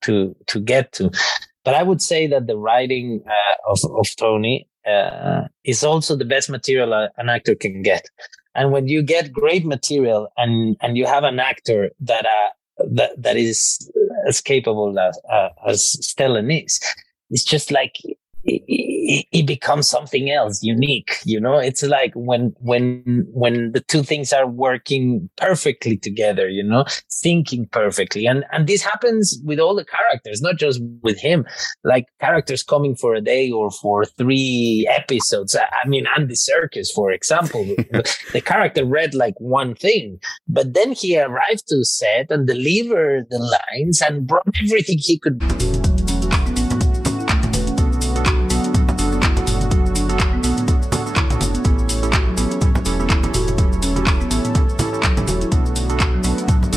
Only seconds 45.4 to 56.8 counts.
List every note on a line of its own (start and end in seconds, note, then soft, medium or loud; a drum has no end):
45.40 45.55 E1 loud
45.40 47.74 E3 medium
45.40 51.61 A3 medium
45.40 47.74 C#4 medium
45.49 closed hi-hat soft
45.49 low conga medium
45.49 cabasa soft
45.60 46.51 E1 loud
45.60 45.72 F#4 loud
45.60 mid tom loud
45.60 open hi-hat medium
45.60 cabasa medium
45.74 closed hi-hat soft
45.74 mid tom medium
45.74 high conga medium
45.74 cabasa soft
45.84 45.97 F#3 medium
45.84 47.76 F#4 loud
45.84 kick loud
45.84 closed hi-hat medium
45.84 high conga medium
45.84 cabasa medium
45.98 closed hi-hat soft
45.98 cabasa soft
46.08 46.21 C#4 loud
46.08 open hi-hat medium
46.08 cabasa medium
46.22 46.32 F#4 medium
46.22 closed hi-hat soft
46.22 cabasa soft
46.32 kick loud
46.32 clap loud
46.32 open hi-hat medium
46.32 cabasa medium
46.46 46.55 B3 loud
46.46 cabasa soft
46.56 46.66 A1 loud
46.56 46.69 B3 loud
46.56 open hi-hat medium
46.56 cabasa medium
46.70 46.80 B3 medium
46.70 closed hi-hat medium
46.70 mid tom medium
46.70 low conga medium
46.70 cabasa soft
46.81 kick loud
46.81 closed hi-hat medium
46.81 high conga medium
46.81 cabasa medium
46.94 cabasa soft
47.05 47.12 C#4 loud
47.05 mid tom medium
47.05 open hi-hat medium
47.05 high conga medium
47.05 low conga medium
47.05 cabasa medium
47.19 47.28 E4 medium
47.19 cabasa soft
47.29 47.39 C#2 medium
47.29 47.37 A3 medium
47.29 kick loud
47.29 clap loud
47.29 closed hi-hat medium
47.29 cabasa medium
47.43 47.50 A1 loud
47.43 47.49 A3 medium
47.43 closed hi-hat soft
47.43 mid tom medium
47.43 high conga medium
47.43 cabasa soft
47.53 47.71 E1 medium
47.53 47.61 B4 medium
47.53 open hi-hat medium
47.53 high conga medium
47.53 cabasa loud
47.67 47.77 C#4 medium
47.67 closed hi-hat soft
47.67 cabasa soft
47.78 48.45 B1 loud
47.78 51.61 D3 medium
47.78 51.61 F#3 medium
47.78 48.12 B3 medium
47.78 49.69 B3 medium
47.78 47.90 B3 medium
47.78 48.12 D4 medium
47.78 48.12 F#4 medium
47.78 51.61 F#4 medium
47.78 48.12 A4 loud
47.78 kick loud
47.78 closed hi-hat medium
47.78 cabasa medium
47.93 cabasa soft
48.01 open hi-hat medium
48.01 cabasa medium
48.16 48.48 B3 medium
48.16 48.48 D4 medium
48.16 48.48 F#4 medium
48.16 48.48 A4 loud
48.16 closed hi-hat soft
48.16 cabasa soft
48.26 48.39 F#4 medium
48.26 kick loud
48.26 clap loud
48.26 closed hi-hat medium
48.26 cabasa medium
48.40 48.45 F#3 medium
48.50 48.60 B1 loud
48.50 48.63 B3 loud
48.50 48.72 B3 medium
48.50 48.72 D4 medium
48.50 48.72 F#4 medium
48.50 48.72 A4 medium
48.50 open hi-hat loud
48.50 cabasa medium
48.64 48.70 D4 medium
48.64 closed hi-hat soft
48.64 cabasa soft
48.74 48.87 F#3 medium
48.74 48.82 B3 loud
48.74 48.82 D4 medium
48.74 48.81 F#4 medium
48.74 48.81 A4 loud
48.74 kick loud
48.74 closed hi-hat medium
48.74 mid tom medium
48.74 high conga medium
48.74 cabasa medium
48.89 low conga loud
48.89 cabasa soft
48.98 49.42 F#1 loud
48.98 49.09 B3 medium
48.98 49.09 D4 medium
48.98 49.12 D4 medium
48.98 49.09 F#4 medium
48.98 49.09 A4 loud
48.98 open hi-hat loud
48.98 cabasa loud
49.12 49.33 B3 medium
49.12 49.22 B3 medium
49.12 49.33 D4 medium
49.12 49.33 F#4 medium
49.12 49.33 A4 medium
49.12 cabasa soft
49.22 49.36 E4 medium
49.22 kick loud
49.22 clap loud
49.22 closed hi-hat medium
49.22 cabasa medium
49.37 49.69 B3 medium
49.37 49.69 D4 medium
49.37 49.69 F#4 medium
49.37 49.69 A4 loud
49.37 closed hi-hat soft
49.37 low conga loud
49.37 cabasa soft
49.47 50.39 F#1 loud
49.47 49.60 F#4 loud
49.47 mid tom medium
49.47 open hi-hat loud
49.47 cabasa medium
49.61 closed hi-hat soft
49.61 mid tom medium
49.61 high conga medium
49.61 cabasa soft
49.71 49.84 F#3 medium
49.71 50.06 B3 medium
49.71 50.06 D4 medium
49.71 50.06 F#4 medium
49.71 50.06 A4 loud
49.71 55.48 C#5 medium
49.71 kick loud
49.71 closed hi-hat medium
49.71 cabasa soft
49.86 cabasa soft
49.95 50.08 D4 loud
49.95 open hi-hat medium
49.95 cabasa loud
50.09 50.41 B3 medium
50.09 50.41 D4 medium
50.09 50.19 F#4 medium
50.09 50.41 F#4 medium
50.09 50.41 A4 loud
50.09 closed hi-hat soft
50.09 cabasa soft
50.19 kick loud
50.19 clap loud
50.19 closed hi-hat medium
50.19 cabasa medium
50.33 50.42 B3 loud
50.43 50.53 B1 loud
50.43 50.56 B3 loud
50.43 50.65 B3 medium
50.43 50.65 D4 medium
50.43 50.65 F#4 medium
50.43 50.65 A4 medium
50.43 open hi-hat medium
50.43 cabasa medium
50.57 50.67 B3 medium
50.57 closed hi-hat soft
50.57 mid tom medium
50.57 cabasa soft
50.68 50.75 B3 loud
50.68 50.75 D4 medium
50.68 50.75 F#4 medium
50.68 50.75 A4 loud
50.68 kick loud
50.68 closed hi-hat medium
50.68 high conga medium
50.68 cabasa medium
50.82 cabasa soft
50.92 51.03 B3 medium
50.92 51.03 D4 medium
50.92 51.03 F#4 medium
50.92 51.03 A4 loud
50.92 mid tom medium
50.92 open hi-hat loud
50.92 high conga medium
50.92 low conga loud
50.92 cabasa medium
51.06 51.27 B3 medium
51.06 51.27 D4 medium
51.06 51.27 F#4 medium
51.06 51.27 A4 medium
51.06 cabasa soft
51.16 51.26 D2 loud
51.16 51.29 E4 medium
51.16 kick loud
51.16 clap loud
51.16 closed hi-hat medium
51.16 cabasa soft
51.30 51.37 B1 medium
51.30 51.62 B3 medium
51.30 51.62 D4 medium
51.30 51.62 F#4 medium
51.30 51.62 A4 loud
51.30 closed hi-hat soft
51.30 mid tom medium
51.30 high conga loud
51.30 cabasa soft
51.41 51.58 F#1 medium
51.41 open hi-hat loud
51.41 high conga medium
51.41 cabasa medium
51.54 51.64 B3 medium
51.54 closed hi-hat soft
51.54 cabasa soft
51.64 52.32 A1 loud
51.64 55.48 E3 medium
51.64 56.76 A3 medium
51.64 51.77 B3 medium
51.64 51.99 C#4 medium
51.64 51.99 E4 medium
51.64 51.99 G4 medium
51.64 51.99 A4 loud
51.64 kick loud
51.64 closed hi-hat medium
51.64 cabasa medium
51.78 cabasa soft
51.89 open hi-hat medium
51.89 cabasa loud
52.03 52.35 C#4 medium
52.03 52.35 E4 medium
52.03 52.35 G4 medium
52.03 52.35 A4 medium
52.03 closed hi-hat soft
52.03 cabasa soft
52.13 52.26 F#4 medium
52.13 kick loud
52.13 clap loud
52.13 closed hi-hat medium
52.13 cabasa medium
52.27 52.33 F#3 medium
52.37 52.47 A1 loud
52.37 52.50 B3 loud
52.37 52.59 C#4 medium
52.37 52.59 E4 medium
52.37 52.59 G4 medium
52.37 52.59 A4 medium
52.37 open hi-hat loud
52.37 cabasa loud
52.51 52.57 C#4 medium
52.51 closed hi-hat soft
52.51 cabasa soft
52.61 52.74 F#3 medium
52.61 52.69 C#4 loud
52.61 52.69 E4 medium
52.61 52.69 G4 medium
52.61 52.69 A4 loud
52.61 kick loud
52.61 closed hi-hat medium
52.61 mid tom medium
52.61 high conga medium
52.61 cabasa medium
52.75 low conga loud
52.75 cabasa soft
52.85 53.29 E1 loud
52.85 52.96 C#4 medium
52.85 52.99 C#4 medium
52.85 52.96 E4 medium
52.85 52.96 G4 medium
52.85 52.96 A4 loud
52.85 open hi-hat medium
52.85 cabasa medium
52.99 53.09 B3 medium
52.99 53.20 C#4 medium
52.99 53.20 E4 medium
52.99 53.20 G4 medium
52.99 53.20 A4 medium
52.99 cabasa soft
53.10 53.23 E4 medium
53.10 kick loud
53.10 clap loud
53.10 closed hi-hat medium
53.10 cabasa soft
53.23 53.56 C#4 medium
53.23 53.56 E4 medium
53.23 53.56 G4 medium
53.23 53.56 A4 loud
53.23 closed hi-hat soft
53.23 low conga medium
53.23 cabasa soft
53.34 54.26 E1 loud
53.34 53.47 F#4 loud
53.34 mid tom medium
53.34 open hi-hat loud
53.34 cabasa loud
53.48 closed hi-hat soft
53.48 mid tom medium
53.48 high conga medium
53.48 cabasa soft
53.58 53.71 F#3 medium
53.58 53.93 C#4 medium
53.58 53.93 E4 medium
53.58 53.93 G4 medium
53.58 55.50 A4 medium
53.58 53.93 A4 loud
53.58 kick loud
53.58 closed hi-hat medium
53.58 cabasa medium
53.73 cabasa soft
53.82 53.95 C#4 loud
53.82 open hi-hat medium
53.82 cabasa loud
53.96 54.28 C#4 medium
53.96 54.28 E4 medium
53.96 54.06 F#4 medium
53.96 54.28 G4 medium
53.96 54.28 A4 loud
53.96 closed hi-hat soft
53.96 high conga medium
53.96 cabasa soft
54.07 kick loud
54.07 clap loud
54.07 open hi-hat medium
54.07 cabasa medium
54.21 54.30 B3 loud
54.21 cabasa soft
54.31 54.40 A1 loud
54.31 54.43 B3 loud
54.31 54.52 C#4 medium
54.31 54.52 E4 medium
54.31 54.52 G4 medium
54.31 54.52 A4 medium
54.31 open hi-hat medium
54.31 cabasa loud
54.45 54.54 B3 medium
54.45 closed hi-hat soft
54.45 mid tom medium
54.45 cabasa soft
54.55 54.62 C#4 medium
54.55 54.62 E4 medium
54.55 54.62 G4 medium
54.55 54.62 A4 loud
54.55 kick loud
54.55 closed hi-hat medium
54.55 high conga loud
54.55 cabasa medium
54.69 cabasa soft
54.79 54.90 C#4 medium
54.79 54.90 E4 medium
54.79 54.92 E4 medium
54.79 54.90 G4 medium
54.79 54.90 A4 loud
54.79 mid tom medium
54.79 open hi-hat medium
54.79 high conga loud
54.79 low conga medium
54.79 cabasa medium
54.93 55.14 C#4 medium
54.93 55.14 E4 medium
54.93 55.14 G4 medium
54.93 55.14 A4 medium
54.93 cabasa soft
55.03 55.13 C#2 loud
55.03 55.11 F#3 loud
55.03 kick loud
55.03 clap loud
55.03 closed hi-hat medium
55.03 cabasa medium
55.17 55.24 A1 loud
55.17 55.49 C#4 medium
55.17 55.49 E4 medium
55.17 55.49 G4 medium
55.17 55.49 A4 loud
55.17 closed hi-hat soft
55.17 mid tom medium
55.17 high conga loud
55.17 cabasa soft
55.28 55.45 E1 medium
55.28 55.40 F#4 loud
55.28 open hi-hat medium
55.28 high conga loud
55.28 cabasa medium
55.41 55.51 E4 medium
55.41 closed hi-hat soft
55.41 cabasa soft
55.52 56.19 B1 loud
55.52 56.76 D3 medium
55.52 56.76 F#3 medium
55.52 55.86 B3 medium
55.52 56.76 B3 medium
55.52 55.64 B3 medium
55.52 55.86 D4 medium
55.52 55.86 F#4 medium
55.52 56.76 F#4 loud
55.52 55.86 A4 medium
55.52 kick loud
55.52 closed hi-hat medium
55.52 cabasa medium
55.66 cabasa soft
55.76 open hi-hat medium
55.76 cabasa medium
55.89 56.22 B3 medium
55.89 56.22 D4 medium
55.89 56.22 F#4 medium
55.89 56.22 A4 loud
55.89 closed hi-hat soft
55.89 cabasa soft
56.00 56.13 F#4 medium
56.00 kick loud
56.00 clap loud
56.00 closed hi-hat medium
56.00 cabasa medium
56.14 56.20 F#3 medium
56.24 56.34 B1 loud
56.24 56.46 B3 medium
56.24 56.38 B3 loud
56.24 56.46 D4 medium
56.24 56.46 F#4 medium
56.24 56.46 A4 medium
56.24 open hi-hat medium
56.24 cabasa medium
56.38 56.44 D4 medium
56.38 closed hi-hat soft
56.38 cabasa soft
56.48 56.61 F#3 medium
56.48 56.56 B3 loud
56.48 56.56 D4 medium
56.48 56.56 F#4 medium
56.48 56.56 A4 loud
56.48 kick loud
56.48 closed hi-hat medium
56.48 mid tom medium
56.48 high conga medium
56.48 cabasa medium
56.63 low conga medium
56.63 cabasa soft
56.72 56.76 F#1 loud
56.72 56.76 B3 medium
56.72 56.76 D4 medium
56.72 56.76 F#4 medium
56.72 56.76 A4 loud
56.72 open hi-hat medium
56.72 cabasa loud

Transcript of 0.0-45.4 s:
to to get to but I would say that the writing uh, of, of Tony uh, is also the best material an actor can get. And when you get great material and, and you have an actor that, uh, that, that is as capable as, uh, as Stellan is, it's just like it, becomes something else unique you know? It's like when when when the two things are working perfectly together you know? Thinking perfectly. And and this happens with all the characters not just with him. Like characters coming for a day or for three episodes. I mean andy serkis for example the character read like one thing but then he arrived to set and delivered the lines and brought everything he could